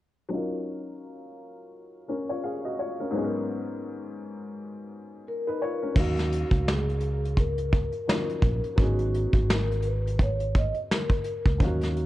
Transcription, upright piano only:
0.29 F#3 C#4 D#4
0.34 F4 A#4
2.08 C#4 A#4
2.29 F4 C#5
2.43 G#4 F5
2.65 F#4 D#5
2.79 F4 C#5
3.00 C#4 A#4
3.11 G#2 F#3 B3 C#4
3.16 D#4 G#4
3.24 A#4
5.47 D#4 B4
5.62 F4 C#5
5.82 C#4 A#4
5.94 F#3 C#4 D#4
5.99 A#4 F5
8.07 F3 C#4 D#4 F4 C#5
8.14 F#3
8.76 F#3 B3 C#4
8.81 D#4 G#4
11.58 F3 C#4 D#4
11.63 F#3 A#4 F5

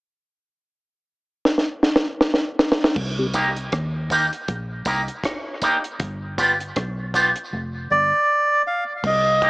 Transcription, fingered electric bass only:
2.97 C2
3.73 D#2
4.49 A#1
4.86 C2
6.01 G1
6.77 B1
7.53 F1
7.91 G1
9.04 C2

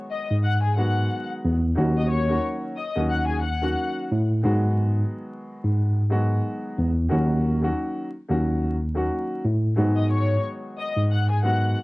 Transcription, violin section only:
0.11 D#5 D#6
0.44 F#5 F#6
0.63 G#4 G#5
0.77 F#5 F#6
1.97 D#5 D#6
2.11 C#5 C#6
2.77 D#5 D#6
3.10 F#5 F#6
3.28 G#4 G#5
3.44 F#5 F#6
9.96 D#5 D#6
10.12 C#5 C#6
10.79 D#5 D#6
11.11 F#5 F#6
11.30 G#4 G#5
11.44 F#5 F#6

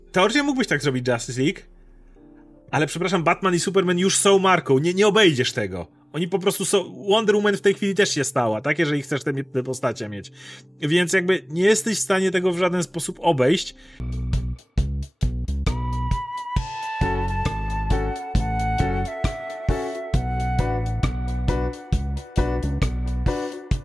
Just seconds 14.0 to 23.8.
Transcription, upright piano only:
17.01 C#4 F#4 A4
17.90 C#4 F#4 A4
18.79 C#4 F#4 A4
19.69 C#4 F#4 A4
19.95 F#4 A4
20.59 D4 F#4 B4
21.48 D4 F#4 B4
22.37 D4 F#4 B4
23.27 D4 F#4 B4
23.53 F#4 B4

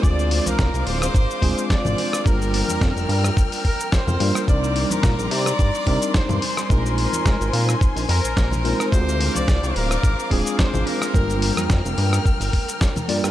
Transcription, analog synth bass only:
0.03 D2
0.46 C2
0.59 C2
0.74 C2
0.87 D1
1.15 G#1
1.42 D1
1.85 G#1
2.26 G1
2.69 F2
2.81 F2
2.96 F1
3.09 G2
4.07 F2
4.20 G2
4.48 C2
4.91 A#2
5.04 A#2
5.18 A#1
5.31 C3
5.59 G2
5.87 C3
6.29 G2
6.70 A#1
7.13 G#2
7.26 G#2
7.41 G#1
7.53 A#2
7.96 A#1
8.09 F2
8.24 A#1
8.37 A#1
8.92 D2
9.35 C2
9.48 C2
9.63 C2
9.76 D1
10.03 G#1
10.31 D1
10.74 G#1
11.15 G1
11.57 F2
11.70 F2
11.85 F1
11.98 G2
12.40 G1
13.09 G2
13.24 G2

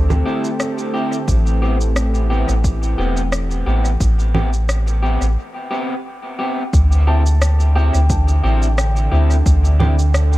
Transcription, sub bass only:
Already playing: D2
1.28 A1
2.48 A1
2.98 E1
3.66 A1
4.00 A1
5.21 A1
6.73 D2
7.94 D2
8.44 A1
9.12 D2
9.46 D2

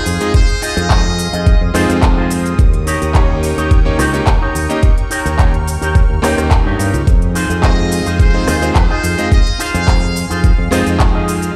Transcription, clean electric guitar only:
Already playing: D#4 F4 G#4 D#5
0.62 D#4 F4 G#4 D#5
1.32 D#4 F4 G#4 D#5
1.74 D#4 F4 G#4 C5
2.17 D#4 F4 G#4 C5
2.86 D#4 G4 A#4 C#5
3.57 D#4 G4 A#4 C#5
3.98 D#4 G4 A#4 C#5
4.41 D#4 G4 A#4 C#5
5.10 D#4 G4 A#4 C#5
5.81 D#4 G4 A#4 C#5
6.23 D#4 G4 A#4 C#5
6.51 muted clean electric guitar stroke
6.66 D#4 G4 A#4 C#5
7.35 D#4 F4 G#4 C5
8.05 D#4 F4 G#4 C5
8.47 D#4 F4 G#4 D#5
8.89 D#4 F4 G#4 D#5
9.59 D#4 F4 G#4 C5
10.30 D#4 F4 G#4 C5
10.71 D#4 F4 G#4 D#5
11.14 D#4 F4 G#4 D#5

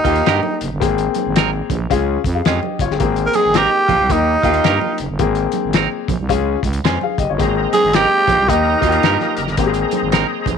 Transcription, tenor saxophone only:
Already playing: D#4
3.26 A#4
3.36 G#4
3.56 G4
4.11 D#4
7.74 G#4
7.95 G4
8.49 D#4

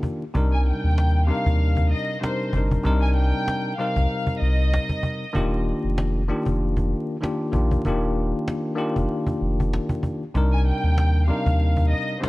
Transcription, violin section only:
0.52 G#5
0.67 G5
1.27 F5
1.91 D#5
2.23 C5
3.02 G#5
3.17 G5
3.79 F5
4.41 D#5
10.52 G#5
10.68 G5
11.27 F5
11.91 D#5
12.23 C5

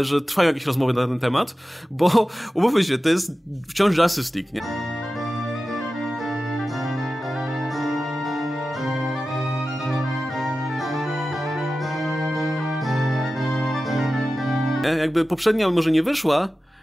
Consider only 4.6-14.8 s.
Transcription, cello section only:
4.64 A#2
5.16 A#2
5.67 A#2
6.18 A#2
6.71 C3
7.22 C3
7.74 D3
8.26 D3
8.77 C3
9.29 C3
9.80 C3
10.31 C3
10.82 D3
11.34 D3
11.84 D#3
12.35 D#3
12.85 C3
13.36 C3
13.87 C3
14.38 C3

